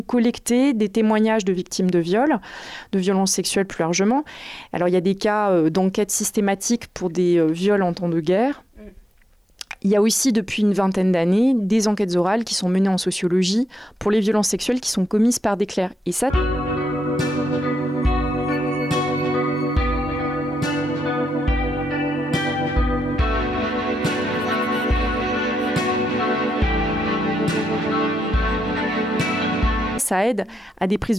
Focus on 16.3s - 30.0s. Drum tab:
RD |---xxx-x|-xxxxx--|-x-xxxxx|----xx--|
TB |--x---x-|--x---x-|--x---x-|--x---x-|
SD |--o---o-|--o---o-|--o---o-|--o---o-|
BD |o---o---|o---o--o|o---o---|o---o--o|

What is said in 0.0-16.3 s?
collecter des témoignages de victimes de viol, de violences sexuelles plus largement. Alors il y a des cas euh, d'enquête systématique pour des euh, viols en temps de guerre. Il y a aussi depuis une vingtaine d'années des enquêtes orales qui sont menées en sociologie pour les violences sexuelles qui sont commises par des clercs. Et ça,